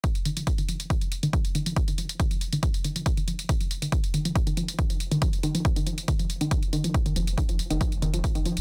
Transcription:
<<
  \new Staff \with { instrumentName = "Synth arpeggio sound" } { \clef bass \time 4/4 \key ees \mixolydian \tempo 4 = 139 r8 ees16 f16 r16 ees16 f16 r16 ees16 f16 r16 ees16 f16 r16 ees16 f16 | r16 ees16 f16 r16 ees16 f16 r16 ees16 f16 r16 ees16 f16 r16 ees16 f16 r16 | ees16 f16 r16 ees16 f16 r16 ees16 f16 r16 ees16 f16 r16 ees16 f16 r16 ees16 | f16 r16 ees16 f16 r16 ees16 f16 r16 ees16 f16 r16 ees16 r8 ees16 f16 |
r16 ees16 f16 r16 ees16 f16 r16 ees16 f16 r16 ees16 f16 r16 ees16 f16 r16 | }
  \new Staff \with { instrumentName = "Sub bass" } { \clef bass \time 4/4 \key ees \mixolydian r1 | r1 | r1 | r1 |
r16 f,,16 f,,16 f,,16 r16 f,,16 r16 f,,16 r16 f,,16 f,,16 f,,16 r16 f,,16 r16 f,,16 | }
  \new DrumStaff \with { instrumentName = "Drums" } \drummode { \time 4/4 <hh bd>16 hh16 hh16 hh16 <hh bd>16 hh16 hh16 hh16 <hh bd>16 hh16 hh16 hh16 <hh bd>16 hh16 hh16 hh16 | <hh bd>16 hh16 hh16 hh16 <hh bd>16 hh16 hh16 hh16 <hh bd>16 hh16 hh16 hh16 <hh bd>16 hh16 hh16 hh16 | <hh bd>16 hh16 hh16 hh16 <hh bd>16 hh16 hh16 hh16 <hh bd>16 hh16 hh16 hh16 <hh bd>16 hh16 hh16 hh16 | <hh bd>16 hh16 hh16 hh16 <hh bd>16 hh16 hh16 hh16 <hh bd>16 hh16 hh16 hh16 <hh bd>16 hh16 hh16 hh16 |
<hh bd>16 hh16 hh16 hh16 <hh bd>16 hh16 hh16 hh16 <hh bd>16 hh16 hh16 hh16 <hh bd>16 hh16 hh16 hh16 | }
>>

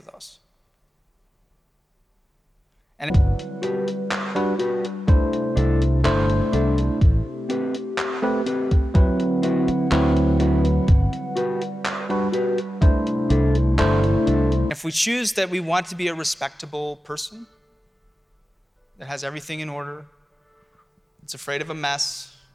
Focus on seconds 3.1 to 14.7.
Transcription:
<<
  \new Staff \with { instrumentName = "Clean electric guitar" } { \time 4/4 \key g \major \tempo 4 = 62 r8 <fis' g' b'>16 r8. <fis' g' b'>16 r8. <d' e' a'>16 r8. <d' e' a'>16 r16 | r8 <c' g' b'>16 r8. <c' g' b'>16 r8. <c' e' fis' b'>16 r8. <c' e' fis' b'>16 r16 | r8 <fis' g' b'>16 r8. <fis' g' b'>16 r8. <d' e' a'>16 r8. <d' e' a'>16 r16 | }
  \new Staff \with { instrumentName = "Tine electric piano" } { \time 4/4 \key g \major r4 r16 <g d' fis' b'>16 r8 <a d' e' c''>4 <a d' e' c''>4 | r4 r16 <a c' g' b'>16 r8 <fis c' e' b'>4 <fis c' e' b'>4 | r4 r16 <g d' fis' b'>16 r8 <a d' e' c''>4 <a d' e' c''>4 | }
  \new Staff \with { instrumentName = "Ambient pad" } { \time 4/4 \key g \major << { <b' fis''>2 <c d' e'>2 | <c' g'>2 <b' fis''>2~ | <b' fis''>2 <c d' e'>2 | } \\ { g2 a2~ | a2 <d e'>2 | g2 a2 | } >> }
  \new Staff \with { instrumentName = "Fingered electric bass" } { \clef bass \time 4/4 \key g \major g,,8 r2 c,8 g,,8 c,8 | a,,8 r2 r8 d,4 | g,,8 r2 c,8 g,,8 c,8 | }
  \new DrumStaff \with { instrumentName = "Drums" } \drummode { \time 4/4 <hh bd>16 hh16 hh16 hh16 <hc hh>16 hh16 hh16 hh16 <hh bd>16 hh16 hh16 hh16 <hc hh>16 hh16 hh16 hh16 | <hh bd>8 hh16 hh16 <hc hh>8 hh16 <hh bd>16 <hh bd>16 hh16 hh16 hh16 <hc hh>16 hh16 hh16 hh16 | <hh bd>16 hh16 hh16 hh16 <hc hh>16 hh16 hh16 hh16 <hh bd>16 hh16 hh16 hh16 <hc hh>16 hh16 hh16 hh16 | }
>>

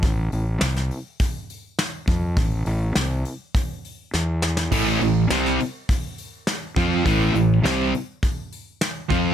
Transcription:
<<
  \new Staff \with { instrumentName = "Distorted electric guitar" } { \clef bass \time 4/4 \key a \minor \tempo 4 = 103 r1 | r1 | <a, e a>8 <a, e>8 <c g c'>8 r2 <f c' f'>8 | <a, e a>8 <a, e>8 <c g c'>8 r2 <f c' f'>8 | }
  \new Staff \with { instrumentName = "Overdriven electric guitar" } { \clef bass \time 4/4 \key a \minor r1 | r1 | <a, e a>8 <a, e>8 <c g c'>8 r2 <f c' f'>8 | <a, e a>8 <a, e>8 <c g c'>8 r2 <f c' f'>8 | }
  \new Staff \with { instrumentName = "Fingered electric bass" } { \clef bass \time 4/4 \key a \minor a,,8 a,,8 c,8 r2 f,8 | a,,8 a,,8 c,8 r4. e,4 | a,,8 a,,8 c,8 r2 f,8 | a,,8 a,,8 c,8 r2 f,8 | }
  \new DrumStaff \with { instrumentName = "Drums" } \drummode { \time 4/4 <hho bd>8 hho8 <hho sn>16 sn16 hho8 <hho bd>8 hho8 <hho sn>8 <hho bd>8 | <hho bd>8 hho8 <hho sn>8 hho8 <hho bd>8 hho8 sn8 sn16 sn16 | <cymc hho bd>8 hho8 <hho sn>16 sn16 hho8 <hho bd>8 hho8 <hho sn>8 <hho bd>8 | <hho bd>8 hho8 <hho sn>8 hho8 <hho bd>8 hho8 <hho sn>8 <hho bd>8 | }
>>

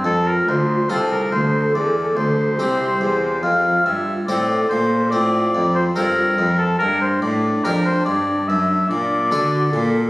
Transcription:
<<
  \new Staff \with { instrumentName = "Oboe" } { \time 4/4 \key f \major \tempo 4 = 71 a'16 bes'16 c''8 a'16 bes'16 c''8 d''8 c''4. | f''8 e''8 d''8 c''8 d''8. c''16 bes'8. a'16 | bes'16 c''16 d''8 bes'16 c''16 d''8 e''8 d''4~ d''16 r16 | }
  \new Staff \with { instrumentName = "Flute" } { \time 4/4 \key f \major f'4 a'2 g'4 | f'4 a'4 f'4. r8 | d'2. fis'8 a'8 | }
  \new Staff \with { instrumentName = "Harpsichord" } { \time 4/4 \key f \major r4 <c' f'>4 r4 <c' g'>4 | r4 <c' a'>4 c'4 <c' a'>4 | r4 <d' g'>4 r4 <d' a'>4 | }
  \new Staff \with { instrumentName = "Harpsichord" } { \clef bass \time 4/4 \key f \major f,8 d,8 c,8 d,8 e,8 d,8 c,8 e,8 | f,8 g,8 a,8 bes,8 a,8 f,8 g,8 f,8 | g,8 a,8 f,8 g,8 fis,8 bes,8 d8 bes,8 | }
  \new Staff \with { instrumentName = "Cello" } { \clef bass \time 4/4 \key f \major f,8 d,8 c,8 d,8 e,8 d,8 c,8 e,8 | f,8 g,8 a,8 bes,8 a,8 f,8 g,8 f,8 | g,8 a,8 f,8 g,8 fis,8 bes,8 d8 bes,8 | }
>>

